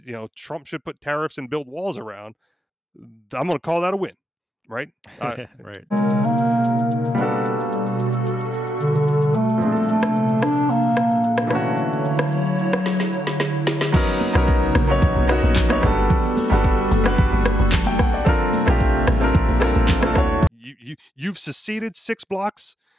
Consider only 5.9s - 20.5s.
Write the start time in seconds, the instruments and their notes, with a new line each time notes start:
Already playing: grand piano B2 F#3 C#4 D#4 A#4, analog synth pad B2 C#3 D#4 A#4, bass clarinet G#3
5.96 shaker
6.10 shaker
6.24 bass clarinet A#3, shaker
6.38 shaker
6.50 shaker
6.64 shaker
6.79 shaker
6.91 shaker
7.05 shaker
7.15 analog synth pad B2 G3 F#4 A4, grand piano G3 B3 D4, shaker
7.21 grand piano F#4 A4
7.33 shaker
7.45 shaker
7.60 shaker
7.72 shaker
7.86 shaker
7.99 shaker
8.13 shaker
8.26 shaker
8.40 shaker
8.54 shaker
8.67 shaker
8.80 bass clarinet D3, shaker
8.95 bass clarinet D3, shaker
9.07 shaker
9.21 shaker
9.34 bass clarinet A3, shaker
9.49 shaker
9.58 grand piano A#2 F3 C4, analog synth pad A#2 C3 D4, shaker
9.64 grand piano D4 G#4
9.72 grand piano A4
9.76 shaker
9.89 bass clarinet A3, shaker
10.02 cross-stick, shaker
10.16 shaker
10.29 shaker
10.42 bass clarinet D4, cross-stick, shaker
10.56 shaker
10.70 bass clarinet A#3, shaker
10.83 shaker
10.96 cross-stick, shaker
11.11 shaker
11.23 shaker
11.38 cross-stick, shaker
11.47 analog synth pad D3 F#3 E4 C#5, grand piano E3 A3 C#4, cross-stick, shaker
11.53 grand piano D4 F#4
11.65 shaker
11.78 shaker
11.93 shaker
12.05 shaker
12.19 cross-stick, shaker
12.32 shaker
12.45 shaker
12.59 shaker
12.73 cross-stick, shaker
12.86 snare, shaker
12.99 snare, shaker
13.13 shaker
13.27 snare, shaker
13.40 snare, shaker
13.54 shaker
13.67 snare, shaker
13.81 snare, shaker
13.92 analog synth pad C#3 B3 D#4 A#4, grand piano F#3 B3 C#4 D#4 A#4, kick, crash, low conga, shaker
14.09 shaker
14.21 open hi-hat, high conga, shaker
14.33 log drum bass B1, grand piano F#3 B3 C#4 D#4 A#4, cross-stick, shaker
14.48 kick, shaker
14.61 shaker
14.75 log drum bass A#1, cross-stick, open hi-hat, high conga, shaker
14.87 grand piano F#3 B3 C#4 D#4 C#5, shaker
15.02 log drum bass A#1, kick, low conga, shaker
15.15 log drum bass B1, high conga, shaker
15.28 grand piano F#3 B3 C#4 D#4 F#4, cross-stick, open hi-hat, high conga, shaker
15.43 log drum bass A#1, high conga, shaker
15.56 kick, clap, low conga, shaker
15.69 grand piano F#3 B3 C#4 D#4, cross-stick, high conga, shaker
15.73 grand piano C#5
15.81 log drum bass G1, grand piano G3 B3 D4 F#4 A4, analog synth pad G3 F#4 A4, kick, cross-stick, open hi-hat, high conga, shaker
15.98 shaker
16.10 kick, low conga, shaker
16.25 shaker
16.37 open hi-hat, high conga, shaker
16.50 log drum bass G1, grand piano G3 B3 D4 F#4 A4, shaker
16.64 kick, shaker
16.78 shaker
16.91 log drum bass F#1, open hi-hat, high conga, shaker
17.04 grand piano G3 B3 D4 F#4 B4, cross-stick, shaker
17.18 log drum bass G1, kick, low conga, shaker
17.32 log drum bass G1, high conga, shaker
17.45 cross-stick, open hi-hat, high conga, shaker
17.59 log drum bass F#1, high conga, shaker
17.72 grand piano A5, kick, clap, low conga, shaker
17.85 grand piano G5, high conga, shaker
17.99 log drum bass B1, grand piano F#5, kick, cross-stick, open hi-hat, high conga, shaker
18.14 grand piano D5, shaker
18.25 analog synth pad C3 C4, grand piano C4 D4 F4 A4, kick, low conga, shaker
18.29 grand piano A#4
18.41 shaker
18.53 open hi-hat, high conga, shaker
18.66 log drum bass A#1, grand piano A3 C4 D4 F4 G4, cross-stick, shaker
18.80 kick, shaker
18.94 shaker
19.07 log drum bass A1, cross-stick, open hi-hat, high conga, shaker
19.20 grand piano C4 D4 F4 A4 A#4, shaker
19.34 log drum bass A1, kick, low conga, shaker
19.48 log drum bass A#1, high conga, shaker
19.60 grand piano C4 D4 F4 A4, cross-stick, open hi-hat, high conga, shaker
19.64 grand piano A#4
19.76 log drum bass A1, high conga, shaker
19.88 kick, clap, low conga, shaker
20.01 grand piano A3 C4 D4 F4, cross-stick, high conga, shaker
20.05 grand piano A4
20.14 log drum bass D2, analog synth pad E3 F#3 E4, grand piano A3 D4 E4 F#4 C#5, kick, cross-stick, open hi-hat, high conga, shaker
20.30 shaker
20.42 kick, low conga, shaker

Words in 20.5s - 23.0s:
you, you you've seceded six blocks